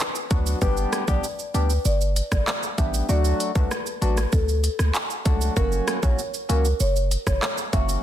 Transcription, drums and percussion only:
0.00 clap, shaker
0.15 shaker
0.31 kick, closed hi-hat, shaker
0.47 shaker
0.62 kick, shaker
0.77 shaker
0.93 cross-stick, closed hi-hat, shaker
1.08 kick, shaker
1.24 shaker
1.39 shaker
1.55 closed hi-hat, shaker
1.70 shaker
1.85 shaker
2.01 shaker
2.16 closed hi-hat, shaker
2.32 kick, cross-stick, shaker
2.47 cross-stick, clap, shaker
2.63 shaker
2.78 kick, closed hi-hat, shaker
2.94 shaker
3.09 shaker
3.25 shaker
3.40 closed hi-hat, shaker
3.55 kick, shaker
3.71 cross-stick, shaker
3.86 shaker
4.02 closed hi-hat, shaker
4.17 cross-stick, shaker
4.33 kick, shaker
4.49 shaker
4.64 closed hi-hat, shaker
4.79 cross-stick, shaker
4.95 clap, shaker
5.10 shaker
5.26 kick, closed hi-hat, shaker
5.41 shaker
5.57 kick, shaker
5.72 shaker
5.88 cross-stick, closed hi-hat, shaker
6.03 kick, shaker
6.19 shaker
6.34 shaker
6.50 closed hi-hat, shaker
6.65 shaker
6.80 shaker
6.96 shaker
7.11 closed hi-hat, shaker
7.27 kick, cross-stick, shaker
7.42 cross-stick, clap, shaker
7.58 shaker
7.73 kick, closed hi-hat, shaker
7.89 shaker

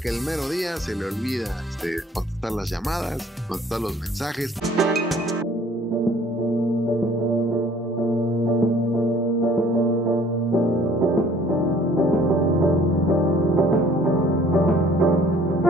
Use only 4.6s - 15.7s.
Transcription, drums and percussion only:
4.64 muted conga, cabasa
4.80 cabasa
4.96 claves
5.11 muted conga, cabasa
5.28 cabasa
5.75 cabasa
5.92 cabasa
6.07 snare
6.39 cabasa
6.56 cabasa
6.71 cabasa
7.02 snare, cabasa
7.20 cabasa
7.35 cabasa
7.67 cabasa
7.84 cabasa
7.99 cabasa
8.31 cabasa
8.48 cabasa
8.62 snare
8.95 cabasa
9.11 cabasa
9.26 cabasa
9.58 snare, cabasa
9.75 cabasa
9.90 cabasa
10.22 cabasa
10.39 cabasa
10.54 cabasa
10.86 cabasa
11.03 cabasa
11.17 snare
11.50 cabasa
11.66 cabasa
11.82 cabasa
12.13 snare, cabasa
12.30 cabasa
12.46 cabasa
12.78 cabasa
12.94 cabasa
13.09 cabasa
13.41 cabasa
13.58 cabasa
13.73 snare
14.05 cabasa
14.22 cabasa
14.37 cabasa
14.68 snare, cabasa
14.86 cabasa
15.01 cabasa
15.33 cabasa
15.50 cabasa
15.65 cabasa

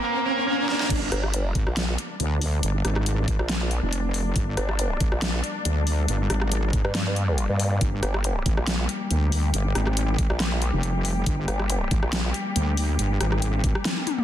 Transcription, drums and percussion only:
0.69 snare
0.80 snare
0.90 kick, closed hi-hat, crash
1.12 cross-stick, closed hi-hat
1.23 cross-stick
1.34 closed hi-hat
1.55 kick, closed hi-hat
1.67 cross-stick
1.77 snare, closed hi-hat
1.98 closed hi-hat
2.20 closed hi-hat
2.41 open hi-hat
2.63 closed hi-hat
2.85 cross-stick, closed hi-hat
2.96 cross-stick
3.06 closed hi-hat
3.28 kick, closed hi-hat
3.39 cross-stick
3.49 snare, closed hi-hat
3.71 closed hi-hat
3.93 closed hi-hat
4.14 open hi-hat
4.36 kick, closed hi-hat
4.57 cross-stick, closed hi-hat
4.69 cross-stick
4.79 closed hi-hat
5.00 kick, closed hi-hat
5.12 cross-stick
5.22 snare, closed hi-hat
5.44 closed hi-hat
5.65 closed hi-hat
5.87 open hi-hat
6.08 closed hi-hat
6.30 cross-stick, closed hi-hat
6.42 cross-stick
6.52 closed hi-hat
6.73 kick, closed hi-hat
6.85 cross-stick
6.95 snare, closed hi-hat
7.16 closed hi-hat
7.38 closed hi-hat
7.60 open hi-hat
7.81 kick, closed hi-hat
8.03 cross-stick, closed hi-hat
8.14 cross-stick
8.24 closed hi-hat
8.46 kick, closed hi-hat
8.57 cross-stick
8.67 snare, closed hi-hat
8.89 closed hi-hat
9.11 closed hi-hat
9.32 open hi-hat
9.54 closed hi-hat
9.75 cross-stick, closed hi-hat
9.87 cross-stick
9.97 closed hi-hat
10.18 kick, closed hi-hat
10.30 cross-stick
10.40 snare, closed hi-hat
10.62 closed hi-hat
10.83 closed hi-hat
11.05 open hi-hat
11.26 kick, closed hi-hat
11.48 cross-stick, closed hi-hat
11.59 cross-stick
11.70 closed hi-hat
11.91 kick, closed hi-hat
12.03 cross-stick
12.13 snare, closed hi-hat
12.34 closed hi-hat
12.56 closed hi-hat
12.77 open hi-hat
12.99 closed hi-hat
13.21 cross-stick, closed hi-hat
13.32 cross-stick
13.42 closed hi-hat
13.64 kick, closed hi-hat
13.75 cross-stick
13.85 snare, closed hi-hat, high tom
13.97 high tom
14.07 closed hi-hat, high tom
14.18 mid tom

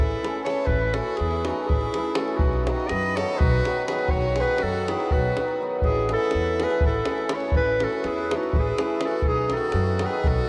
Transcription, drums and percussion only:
0.11 davul high
0.24 davul high
0.35 davul high
0.46 davul high
0.57 davul high
0.67 davul low
0.81 davul high
0.94 davul high
1.07 davul high
1.17 davul high
1.31 davul high
1.45 davul high
1.69 davul low
1.81 davul high
1.94 davul high
2.05 davul high
2.15 davul high
2.28 davul high
2.39 davul low
2.53 davul high
2.67 davul high
2.80 davul high
2.89 davul high
3.03 davul high
3.17 davul high
3.28 davul high
3.40 davul low
3.54 davul high
3.65 davul high
3.88 davul high
3.98 davul high
4.08 davul low
4.22 davul high
4.36 davul high
4.48 davul high
4.58 davul high
4.74 davul high
4.88 davul high
5.00 davul high
5.11 davul low
5.37 davul high
5.48 davul high
5.82 davul low
5.95 davul high
6.09 davul high
6.20 davul high
6.31 davul high
6.46 davul high
6.60 davul high
6.71 davul high
6.81 davul low
6.94 davul high
7.05 davul high
7.18 davul high
7.29 davul high
7.40 davul high
7.52 davul low
7.66 davul high
7.80 davul high
7.93 davul high
8.04 davul high
8.18 davul high
8.31 davul high
8.43 davul high
8.53 davul low
8.67 davul high
8.78 davul high
8.90 davul high
9.01 davul high
9.11 davul high
9.22 davul low
9.36 davul high
9.50 davul high
9.61 davul high
9.72 davul high
9.87 davul high
9.99 davul high
10.11 davul high
10.24 davul low
10.36 davul high

